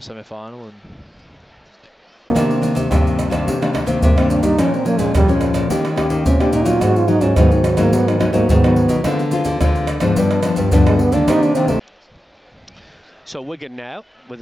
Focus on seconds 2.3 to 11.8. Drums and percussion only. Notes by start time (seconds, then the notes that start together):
2.36 pandeiro, tamborim, maracas, surdo
2.51 pandeiro, maracas
2.63 pandeiro, maracas
2.76 pandeiro, maracas, surdo
2.92 pandeiro, tamborim, maracas, surdo
3.07 pandeiro, maracas
3.19 pandeiro, tamborim, maracas
3.32 pandeiro, tamborim, maracas, surdo
3.48 pandeiro, maracas, surdo
3.62 pandeiro, tamborim, maracas
3.75 pandeiro, tamborim, surdo
3.87 pandeiro, maracas, surdo
4.02 pandeiro, maracas, surdo
4.18 pandeiro, tamborim, maracas
4.30 pandeiro, maracas
4.43 pandeiro, maracas, surdo
4.59 pandeiro, tamborim, maracas, surdo
4.74 pandeiro, maracas
4.86 pandeiro, maracas
4.99 pandeiro, maracas, surdo
5.15 pandeiro, tamborim, maracas, surdo
5.29 pandeiro, maracas
5.41 pandeiro, tamborim, maracas
5.54 pandeiro, tamborim, maracas, surdo
5.70 pandeiro, maracas, surdo
5.85 pandeiro, tamborim, maracas
5.98 pandeiro, tamborim, surdo
6.10 pandeiro, maracas, surdo
6.26 pandeiro, maracas, surdo
6.40 pandeiro, tamborim, maracas
6.53 pandeiro, maracas
6.66 pandeiro, maracas, surdo
6.81 pandeiro, tamborim, maracas, surdo
6.96 pandeiro, maracas
7.08 pandeiro
7.21 pandeiro, maracas, surdo
7.36 pandeiro, tamborim, maracas, surdo
7.52 pandeiro, maracas
7.64 pandeiro, tamborim, maracas
7.77 pandeiro, tamborim, maracas, surdo
7.93 pandeiro, maracas, surdo
8.08 pandeiro, tamborim, maracas
8.21 pandeiro, tamborim, surdo
8.34 pandeiro, maracas, surdo
8.49 pandeiro, maracas, surdo
8.64 pandeiro, tamborim, maracas
8.76 pandeiro
8.89 pandeiro, maracas, surdo
9.04 pandeiro, tamborim, maracas, surdo
9.19 pandeiro, maracas
9.31 pandeiro, maracas
9.44 pandeiro, maracas, surdo
9.61 pandeiro, tamborim, maracas, surdo
9.75 pandeiro, maracas
9.87 pandeiro, tamborim, maracas
10.00 pandeiro, tamborim, maracas, surdo
10.16 pandeiro, maracas, surdo
10.31 pandeiro, tamborim, maracas
10.43 pandeiro, tamborim, maracas
10.56 pandeiro, maracas, surdo
10.72 pandeiro, maracas, surdo
10.87 pandeiro, tamborim, maracas
10.99 pandeiro
11.12 pandeiro, maracas, surdo
11.28 pandeiro, tamborim, maracas, surdo
11.43 pandeiro, maracas
11.55 pandeiro, maracas
11.68 pandeiro, maracas, surdo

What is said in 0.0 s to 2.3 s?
semi-final, and